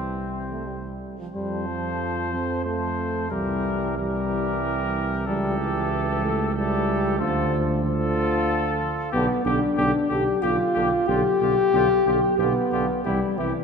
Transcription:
Already playing: tuba C2, trombone E3, french horn G3, trumpet C4, cornet C5
0.50 trombone A3
0.67 trombone G3
1.19 trombone F3
1.35 tuba F2, trombone F3, french horn G3, trumpet A4, cornet C5
1.67 french horn F3
2.33 french horn C4
2.65 trombone F3, french horn A3, trumpet A4, cornet C5
3.31 tuba C2, trombone E3, french horn G3, trumpet G4, cornet A#4
3.97 trombone E3, french horn G3, trumpet G4, cornet A#4
5.26 tuba C#2, trombone E3, french horn G3, trumpet G4, cornet A4
5.59 french horn E3
6.23 french horn A3
6.55 trombone E3, french horn G3, trumpet G4, cornet A4
7.19 tuba D2, trombone D3, french horn F3, trumpet F4, cornet A4
7.84 trombone D3, french horn F3, trumpet F4, cornet A4
9.12 tuba B1, trombone D3, french horn B3, cornet G4, trumpet G4
9.45 tuba B1, trombone D3, french horn D4, cornet G4, trumpet G4
9.77 tuba B1, trombone D3, cornet G4, trumpet G4
10.09 tuba B1, trombone D3, cornet G4, trumpet G4, french horn G4
10.42 tuba B1, trombone D3, french horn F4, cornet G4, trumpet G4
10.74 tuba B1, trombone D3, cornet G4, trumpet G4
11.07 tuba B1, trombone D3, trumpet F4, cornet G4, french horn G4
11.40 tuba B1, trombone D3, trumpet F4, cornet G4
11.73 tuba B1, trombone D3, trumpet F4, cornet G4
12.06 tuba B1, trombone D3, trumpet F4, cornet G4
12.38 tuba B1, trombone D3, french horn B3, trumpet F4, cornet G4
12.72 tuba B1, trombone D3, trumpet F4, cornet G4
13.05 tuba C2, trombone E3, french horn G3, trumpet E4, cornet G4
13.38 tuba C2, trombone E3, french horn E3, trumpet E4, cornet G4

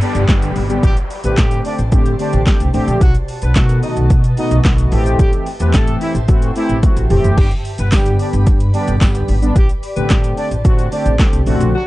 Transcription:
Already playing: ambient pad G4 B4 D5 B5, downlifter
0.01 analog polysynth D3 G3 B3 G4, horn section D4 D5, open hi-hat, shaker
0.15 upright bass G1, closed hi-hat, shaker
0.28 upright bass G1, analog polysynth D3 G3 B3 G4, kick, snare, clap, closed hi-hat, shaker
0.42 closed hi-hat, shaker
0.56 upright bass G#1, open hi-hat, shaker
0.69 analog polysynth D3 G3 B3 G4, closed hi-hat, shaker
0.83 upright bass A1, horn section G3 G4, ambient pad C5 D5 A5, kick, closed hi-hat, shaker
0.97 closed hi-hat, shaker
1.10 open hi-hat, shaker
1.24 upright bass A1, analog polysynth D3 A3 C4 G4, horn section B3 B4, closed hi-hat, shaker
1.37 upright bass A2, horn section G3 G4, kick, snare, clap, closed hi-hat, shaker
1.51 closed hi-hat, shaker
1.65 horn section D4 D5, open hi-hat, shaker
1.79 upright bass A1, closed hi-hat, shaker
1.92 upright bass A2, analog polysynth D3 A3 C4 G4, kick, closed hi-hat, shaker
2.06 closed hi-hat, shaker
2.19 analog polysynth D3 A3 C4 G4, horn section D4 D5, open hi-hat, shaker
2.33 upright bass A1, closed hi-hat, shaker
2.46 analog polysynth D3 A3 C4 G4, kick, snare, clap, closed hi-hat, shaker
2.60 upright bass C2, closed hi-hat, shaker
2.74 upright bass A1, analog polysynth D3 A3 C4 G4, open hi-hat, shaker
2.88 upright bass A#1, closed hi-hat, shaker
3.01 upright bass B1, horn section F#3 F#4, ambient pad F#4 B4 D#5, kick, closed hi-hat, shaker
3.15 closed hi-hat, shaker
3.28 open hi-hat, shaker
3.42 upright bass B1, horn section B3 B4, closed hi-hat, shaker
3.55 upright bass B2, analog polysynth D#3 A3 B3 F#4, horn section F#3 F#4, kick, snare, clap, closed hi-hat, shaker
3.69 closed hi-hat, shaker
3.83 horn section D#4 D#5, open hi-hat, shaker
3.97 upright bass B1, closed hi-hat, shaker
4.10 upright bass B2, kick, closed hi-hat, shaker
4.24 closed hi-hat, shaker
4.37 analog polysynth D#3 A3 B3 F#4, horn section D#4 D#5, open hi-hat, shaker
4.51 upright bass B1, closed hi-hat, shaker
4.65 analog polysynth D#3 A3 B3 F#4, kick, snare, clap, closed hi-hat, shaker
4.78 closed hi-hat, shaker
4.92 upright bass A1, analog polysynth E3 A3 C4 G4, ambient pad G4 C5 E5, open hi-hat, shaker
5.06 closed hi-hat, shaker
5.19 upright bass A1, horn section G3 G4, kick, closed hi-hat, shaker
5.33 closed hi-hat, shaker
5.46 open hi-hat, shaker
5.60 upright bass E2, analog polysynth E3 A3 C4 G4, horn section B3 B4, closed hi-hat, shaker
5.73 upright bass A2, horn section A3 A4, kick, snare, clap, closed hi-hat, shaker
5.87 closed hi-hat, shaker
6.01 horn section E3 E4, open hi-hat, shaker
6.15 upright bass A1, closed hi-hat, shaker
6.28 upright bass A2, analog polysynth E3 A3 C4 F#4, kick, closed hi-hat, shaker
6.42 closed hi-hat, shaker
6.56 analog polysynth E3 A3 C4 G4, horn section E3 E4, open hi-hat, shaker
6.69 upright bass A1, closed hi-hat, shaker
6.83 analog polysynth E3 A3 C4 F#4, kick, closed hi-hat, high tom, shaker
6.97 upright bass A1, closed hi-hat, shaker
7.10 upright bass F1, analog polysynth E3 A3 C4 G4, mid tom, open hi-hat, shaker
7.24 upright bass F#1, closed hi-hat, floor tom, shaker
7.38 upright bass G1, horn section G3 G4, ambient pad B4 D5 B5, kick, crash
7.51 closed hi-hat, shaker
7.65 open hi-hat, shaker
7.78 upright bass G1, horn section B3 B4, closed hi-hat, shaker
7.92 upright bass G2, analog polysynth D3 G3 B3 G4, horn section G3 G4, kick, snare, clap, closed hi-hat, tambourine, shaker
8.06 closed hi-hat, shaker
8.19 horn section D4 D5, open hi-hat, shaker
8.33 upright bass G1, closed hi-hat, shaker
8.47 upright bass G2, kick, closed hi-hat, shaker
8.60 closed hi-hat, shaker
8.74 analog polysynth D3 G3 B3 G4, horn section D4 D5, open hi-hat, shaker
8.88 upright bass G1, closed hi-hat, shaker
9.01 upright bass G1, analog polysynth D3 G3 B3 G4, kick, snare, clap, closed hi-hat, tambourine, shaker
9.15 closed hi-hat, shaker
9.28 upright bass G#1, open hi-hat, shaker
9.42 analog polysynth D3 G3 B3 D4, closed hi-hat, shaker
9.56 upright bass A1, horn section G3 G4, ambient pad G4 C5 A5, kick, closed hi-hat, shaker
9.69 closed hi-hat, shaker
9.83 open hi-hat, shaker
9.96 upright bass A1, analog polysynth D3 A3 C4 G4, horn section B3 B4, closed hi-hat, shaker
10.10 upright bass A2, horn section G3 G4, kick, snare, clap, closed hi-hat, shaker
10.24 closed hi-hat, shaker
10.37 horn section D4 D5, open hi-hat, shaker
10.51 upright bass A1, closed hi-hat, shaker
10.65 upright bass A2, analog polysynth D3 A3 C4 F#4, kick, closed hi-hat, shaker
10.79 closed hi-hat, shaker
10.92 analog polysynth D3 A3 C4 G4, horn section D4 D5, open hi-hat, shaker
11.06 upright bass A1, closed hi-hat, shaker
11.19 analog polysynth D3 A3 C4 G4, kick, snare, clap, closed hi-hat, shaker
11.33 upright bass C2, closed hi-hat, shaker
11.46 upright bass A1, analog polysynth D3 A3 C4 F#4, open hi-hat, shaker
11.60 upright bass A#1, closed hi-hat, shaker
11.74 horn section F#3 F#4, ambient pad F#4 B4 D#5 A5

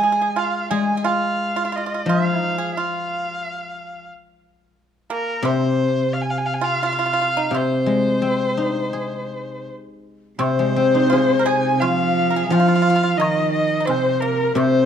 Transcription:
Already playing: guzheng G#3, erhu G#5
0.03 pipa G#4
0.12 pipa G#4
0.22 pipa G#4
0.36 pipa F4, erhu F5
0.71 guzheng G#3, pipa G#4, erhu G#5
0.97 pipa G#4
1.04 pipa F4, erhu F5
1.56 pipa F4
1.65 pipa F4
1.72 pipa F4, erhu D#5
1.77 pipa F4
1.86 pipa F4
1.94 pipa F4
2.06 guzheng F3, pipa F4, erhu F5
2.39 pipa D#4
2.58 pipa G#4
2.76 pipa F4, erhu F5
5.10 pipa A#3, erhu A#4
5.42 guzheng C3, pipa C4, erhu C5
6.13 erhu F5
6.21 erhu G#5
6.30 erhu F5
6.37 erhu G#5
6.46 erhu F5
6.54 erhu G#5
6.61 pipa F4, erhu F5
6.83 pipa F4, erhu F5
6.92 pipa F4
6.99 pipa F4
7.06 pipa F4
7.13 pipa F4
7.21 pipa F4
7.37 pipa D#4
7.51 guzheng C3, pipa C4
7.56 erhu C5
7.86 guzheng G#3
8.22 guzheng C4
8.57 guzheng D#4
8.93 guzheng G#4
10.39 guzheng C3, cello C3, pipa C4, erhu C5, dizi C5, high woodblock
10.59 guzheng G#3
10.76 guzheng C4
10.95 guzheng D#4
11.10 pipa F4, guzheng G#4, low woodblock
11.39 pipa A#4
11.46 pipa G#4, erhu G#5
11.80 cello F3, pipa F4, erhu F5, dizi F5, high woodblock
12.30 pipa A#4
12.36 pipa G#4
12.46 cello F3, erhu F5, dizi G#5
12.50 guzheng F3, pipa F4, dizi F5, low woodblock
12.60 pipa F4
12.68 pipa F4
12.75 pipa F4
12.82 pipa F4
12.90 pipa F4
12.96 pipa F4
13.03 pipa F4
13.17 cello D#3, pipa D#4, erhu D#5, high woodblock
13.23 dizi D#5
13.52 erhu D#5
13.80 pipa D#4
13.85 cello C3, pipa C4, erhu C5
13.90 dizi C5, low woodblock
14.20 pipa A#3, erhu A#4, dizi A#4
14.55 guzheng C3, cello C3, pipa C4, erhu C5, dizi C5, high woodblock

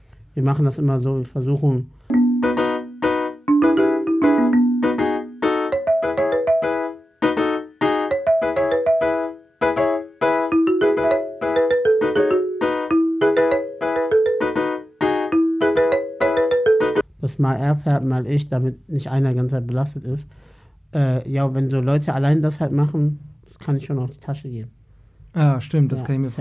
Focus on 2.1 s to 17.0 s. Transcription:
2.14 marimba B3
2.43 upright piano D#4 F#4 B4
2.57 upright piano D#4 F#4 B4
3.02 upright piano D#4 F#4 B4
3.48 marimba D4
3.62 marimba E4, upright piano E4 G#4 B4
3.77 upright piano E4 G#4 B4, marimba G4
4.07 marimba E4
4.22 marimba D4, upright piano E4 G#4 B4
4.38 marimba B3
4.53 marimba B3
4.83 upright piano D#4 F#4 B4
4.98 upright piano D#4 F#4 G#4
5.42 upright piano D#4 F#4 A4
5.72 marimba C#5
5.87 marimba E5
6.02 upright piano E4 G#4 B4
6.17 upright piano E4 G#4 C#5, marimba C#5
6.32 marimba B4
6.47 marimba E5
6.62 upright piano E4 G#4 B4
7.22 upright piano D#4 F#4 B4
7.37 upright piano D#4 F#4 A4
7.81 upright piano D#4 F#4 G#4
8.11 marimba C#5
8.27 marimba E5
8.42 upright piano E4 G#4 B4
8.56 upright piano E4 G#4 C#5, marimba C#5
8.72 marimba B4
8.86 marimba E5
9.01 upright piano E4 G#4 B4
9.61 upright piano E4 G#4 B4
9.76 upright piano E4 G#4 C#5
10.21 upright piano E4 G#4 B4
10.52 marimba E4
10.67 marimba F#4
10.81 upright piano E4 G#4 B4, marimba G#4
10.97 upright piano E4 G#4 B4
11.04 marimba E5
11.11 marimba C#5
11.41 upright piano E4 G#4 B4
11.56 marimba B4
11.71 marimba B4
11.85 marimba A4
12.01 upright piano D#4 F#4 B4
12.16 upright piano D#4 F#4 C#5, marimba G#4
12.31 marimba F#4
12.61 upright piano D#4 F#4 B4
12.91 marimba E4
13.21 upright piano E4 G#4 B4, marimba G#4
13.37 upright piano E4 G#4 B4, marimba B4
13.51 marimba C#5
13.81 upright piano E4 G#4 B4
13.96 marimba B4
14.11 marimba A4
14.26 marimba B4
14.40 upright piano D#4 F#4 B4
14.56 upright piano D#4 F#4 B4
15.01 upright piano D#4 F#4 G#4
15.32 marimba E4
15.61 upright piano E4 G#4 B4, marimba G#4
15.75 upright piano E4 G#4 B4, marimba B4
15.92 marimba C#5
16.20 upright piano E4 G#4 B4, marimba C#5
16.37 marimba B4
16.51 marimba B4
16.66 marimba A4
16.80 upright piano D#4 F#4 B4
16.95 upright piano D#4 F#4 B4, marimba G#4

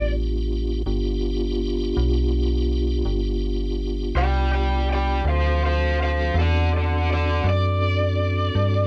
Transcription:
Already playing: fm bass A1, tonewheel organ B3 D4 F4 G4, electric slide guitar D5
0.86 fm bass G1, tonewheel organ B3 D4 F4 G4
1.97 fm bass B1
3.05 fm bass G1
4.15 fm bass C2, electric slide guitar D5 G5
4.54 electric slide guitar D5 G5
4.93 electric slide guitar D5 G5
5.23 fm bass D2, tonewheel organ C4 D4 F#4 A4
5.28 electric slide guitar C5 F5
5.66 electric slide guitar C5 F5
6.03 electric slide guitar C5 F5
6.34 fm bass E2
6.39 electric slide guitar A4 D5
6.77 electric slide guitar A4 D5
7.13 electric slide guitar A4 D5
7.44 fm bass F#2
7.49 electric slide guitar D5
8.55 fm bass G2

